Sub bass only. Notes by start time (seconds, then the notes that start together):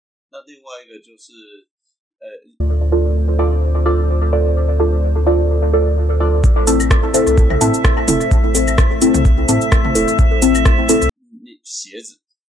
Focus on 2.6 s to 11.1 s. Already playing: D2
6.44 A1
7.27 C2
7.61 A2
8.08 E1
8.31 A1
9.14 C2
9.49 A2
9.95 E1
10.19 A1
11.02 C2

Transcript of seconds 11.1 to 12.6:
你鞋子